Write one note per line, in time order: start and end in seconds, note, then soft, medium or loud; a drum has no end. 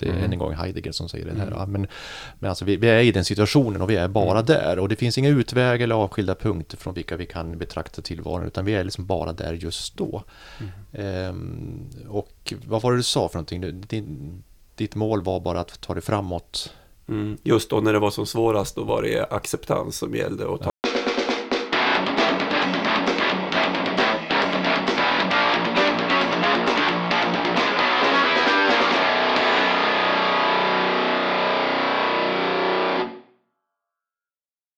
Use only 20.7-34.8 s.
20.84 snare medium
20.95 snare medium
21.07 snare medium
21.17 snare medium
21.29 snare medium
21.52 snare loud
21.72 21.93 B0 medium
21.72 21.95 B1 medium
21.72 21.95 F#2 medium
21.72 21.95 B2 loud
21.72 kick loud
21.72 crash medium
21.95 22.06 B0 medium
21.95 22.06 B1 medium
21.95 22.07 F#2 medium
21.95 kick medium
22.06 22.17 B0 medium
22.06 22.18 B1 medium
22.06 22.18 F#2 medium
22.06 kick medium
22.17 22.28 A1 loud
22.17 22.29 A2 medium
22.17 22.29 E3 medium
22.17 snare loud
22.17 crash medium
22.29 22.39 B0 medium
22.29 22.39 B1 medium
22.29 22.40 F#2 medium
22.29 kick medium
22.40 22.50 B0 medium
22.40 22.51 B1 medium
22.40 22.52 F#2 medium
22.40 kick medium
22.51 22.62 G1 loud
22.51 22.62 G2 medium
22.51 22.62 D3 loud
22.51 kick medium
22.62 22.73 B0 medium
22.62 22.73 B1 medium
22.62 22.73 F#2 medium
22.62 kick medium
22.62 crash medium
22.74 22.84 B0 medium
22.74 22.85 B1 medium
22.74 22.85 F#2 medium
22.74 kick medium
22.84 22.95 D1 medium
22.84 22.96 D2 medium
22.84 22.96 A2 loud
22.84 kick medium
22.96 23.17 B0 medium
22.96 23.15 B1 medium
22.96 23.15 F#2 medium
22.96 kick medium
23.06 snare loud
23.06 crash medium
23.18 23.29 E1 loud
23.18 23.29 E2 medium
23.18 23.30 B2 loud
23.18 kick loud
23.30 23.51 B0 medium
23.30 23.48 B1 medium
23.30 23.49 F#2 medium
23.30 kick medium
23.52 23.63 B0 medium
23.52 23.63 B1 medium
23.52 23.63 F#2 medium
23.52 kick loud
23.52 crash medium
23.63 23.74 B0 medium
23.63 23.74 B1 medium
23.63 23.74 F#2 medium
23.63 kick medium
23.75 23.85 B0 medium
23.75 23.86 B1 medium
23.75 23.86 F#2 medium
23.75 kick medium
23.86 23.96 B0 medium
23.86 23.98 B1 medium
23.86 23.98 F#2 medium
23.86 kick medium
23.96 24.07 D1 loud
23.96 24.08 D2 medium
23.96 24.09 A2 medium
23.96 snare loud
23.96 crash medium
24.08 muted picked electric bass stroke soft
24.08 muted distorted electric guitar stroke medium
24.31 24.41 C#1 loud
24.31 24.42 C#2 medium
24.31 24.42 G#2 medium
24.31 kick loud
24.42 24.52 B0 medium
24.42 24.53 B1 medium
24.42 24.53 F#2 medium
24.42 kick medium
24.42 crash medium
24.53 24.64 B0 medium
24.53 24.64 B1 medium
24.53 24.65 F#2 medium
24.53 kick medium
24.65 24.75 B0 medium
24.65 24.75 B1 medium
24.65 24.76 F#2 loud
24.65 kick medium
24.76 24.97 B0 medium
24.76 24.94 B1 medium
24.76 24.95 F#2 medium
24.76 kick medium
24.87 snare loud
24.87 crash medium
24.98 25.19 E1 medium
24.98 25.20 E2 loud
24.98 25.20 B2 loud
24.98 25.21 E3 medium
24.98 kick loud
25.20 25.31 B0 medium
25.20 25.32 B1 medium
25.20 25.32 F#2 medium
25.20 kick loud
25.31 25.52 A#1 loud
25.31 25.54 A#2 medium
25.31 25.54 F3 loud
25.31 25.54 A#3 loud
25.31 kick loud
25.31 crash medium
25.53 25.64 A#1 medium
25.53 25.64 A#2 medium
25.53 25.64 F3 medium
25.53 kick medium
25.65 25.76 A#1 medium
25.65 25.77 A#2 medium
25.65 25.77 F3 medium
25.65 kick medium
25.76 25.87 G2 loud
25.76 25.88 G3 medium
25.76 25.88 D4 loud
25.76 snare loud
25.76 crash medium
25.87 25.98 A#1 medium
25.87 25.99 A#2 medium
25.87 25.99 F3 medium
25.87 kick loud
25.99 26.10 A#1 medium
25.99 26.11 A#2 medium
25.99 26.09 F3 medium
25.99 kick medium
26.10 26.21 F#2 loud
26.10 26.21 F#3 medium
26.10 26.21 C#4 loud
26.10 kick medium
26.21 26.32 A#1 medium
26.21 26.32 A#2 medium
26.21 26.32 F3 medium
26.21 kick loud
26.21 crash medium
26.33 26.44 A#1 medium
26.33 26.43 A#2 medium
26.33 26.43 F3 medium
26.33 kick medium
26.43 26.55 C#2 loud
26.43 26.54 C#3 medium
26.43 26.54 G#3 loud
26.43 kick medium
26.54 26.76 A#1 medium
26.54 26.73 A#2 medium
26.54 26.73 F3 medium
26.54 kick medium
26.66 snare loud
26.66 crash medium
26.77 26.87 D2 loud
26.77 26.88 D3 loud
26.77 26.88 A3 loud
26.77 kick loud
26.88 27.10 A#1 medium
26.88 27.07 A#2 medium
26.88 27.07 F3 medium
26.88 kick medium
27.11 27.21 A#1 loud
27.11 27.22 A#2 medium
27.11 27.22 F3 medium
27.11 kick loud
27.11 crash medium
27.22 27.33 A#1 medium
27.22 27.33 A#2 medium
27.22 27.34 F3 medium
27.22 kick medium
27.34 27.44 A#1 medium
27.34 27.45 A#2 medium
27.34 27.45 F3 medium
27.34 kick medium
27.45 27.55 A#1 medium
27.45 27.56 A#2 medium
27.45 27.57 F3 medium
27.45 kick medium
27.55 27.66 C#2 loud
27.55 27.67 C#3 medium
27.55 27.67 G#3 loud
27.55 snare loud
27.55 crash medium
27.68 muted picked electric bass stroke soft
27.68 muted distorted electric guitar stroke medium
27.78 28.00 B1 medium
27.78 28.01 B2 medium
27.78 28.01 F#3 medium
27.78 28.01 B3 loud
27.78 kick loud
28.01 28.11 C#2 loud
28.01 28.12 C#3 loud
28.01 28.12 G#3 loud
28.01 snare medium
28.12 28.22 F#2 loud
28.12 28.23 F#3 medium
28.12 28.24 C#4 loud
28.12 snare medium
28.23 28.44 E2 medium
28.23 28.46 E3 medium
28.23 28.46 B3 loud
28.23 28.46 E4 loud
28.36 snare medium
28.45 28.66 G2 loud
28.45 28.68 G3 medium
28.45 28.69 D4 medium
28.45 28.69 G4 loud
28.45 snare medium
28.67 28.89 A#1 loud
28.67 28.91 A#2 loud
28.67 28.91 F3 loud
28.67 28.92 A#3 loud
28.67 snare loud
28.80 snare medium
28.91 29.04 B0 loud
28.91 29.36 B1 medium
28.91 29.38 F#2 medium
28.91 29.39 B2 loud
28.91 kick medium
28.91 snare medium
29.36 32.92 B0 loud
29.36 32.96 B1 medium
29.36 32.98 F#2 medium
29.36 33.00 B2 loud
29.36 kick loud
29.36 crash medium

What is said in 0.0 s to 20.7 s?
Det är Mm. än en gång Heidegger som säger det här. Mm. Men, men alltså vi, vi är i den situationen och vi är bara Mm. där. Och det finns inga utvägar eller avskilda punkter från vilka vi kan betrakta tillvaron. Utan vi är liksom bara där just då. Mm. Ehm, och vad var det du sa för någonting? Din, ditt mål var bara att ta dig framåt. Mm. Just då när det var som svårast, då var det acceptans som gällde att ta